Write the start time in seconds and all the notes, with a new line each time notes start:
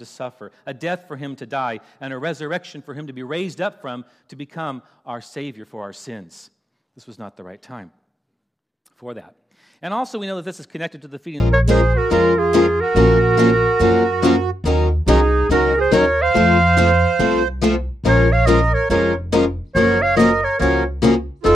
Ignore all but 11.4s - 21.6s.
Already playing: A#1
11.51 A#4 C#5
11.68 F3 G#3 C#4 F4 G#4 A#4 C5
11.95 F#4 A#4
12.10 F2 F3 G#3 C#4 F4 A#4
12.37 F4 G#4
12.54 F3 G#3 C#4 F4 A#4
12.81 F#4 A#4
12.95 A#1 F3 F#3 A#3 C#4 F4 F#4 A#4
13.37 F3 F#3 A#3 C#4 F4 F#4 A#4
13.79 F#2 F3 F#3 A#3 C#4 F4 F#4 A#4
14.22 F3 F#3 A#3 C#4 F4 F#4 A#4
14.64 D#2 D#3 F#3 C#4 D#4 A#4
15.07 C2 D#3 F#3 C#4 D#4 G#4 A#4
15.49 C#2 D#3 F#3 C#4 D#4 F#4 A#4
15.77 G#4 C5
15.91 D#2 D#3 F#3 C#4 D#4 A#4 C#5
16.22 C5 F5
16.34 F2 F3 A3 C4 F4 A4
16.77 F3 A3 C4 F4 A4
17.19 C2 F3 A3 C4 F4 A4
17.61 F3 A3 C4 F4 A4
18.04 A#1 F3 G#3 C#4 F4 A#4
18.08 C#5
18.31 C#5 F5
18.46 F3 G#3 C#4 F4 A#4 D#5
18.74 A#4 C#5
18.90 F1 F3 G#3 C#4 F4 A#4 C#5
19.32 F3 G#3 C#4 F4 A#4
19.75 F#1 C#3 F3 F#3 A#3 C#4 F4 F#4 A#4 C#5
20.02 C#5 F5
20.16 C#3 F3 F#3 A#3 C#4 F#4 A#4 D#5
20.21 F4 A#4
20.42 A#4 C#5
20.58 C#2 C#3 F3 F#3 A#3 C#4 F#4 A#4 C#5
20.62 F4 A#4
21.02 C#3 F3 F#3 A#3 C#4 F4 F#4 A#4
21.43 F1 F3 C4 D#4 F4 A4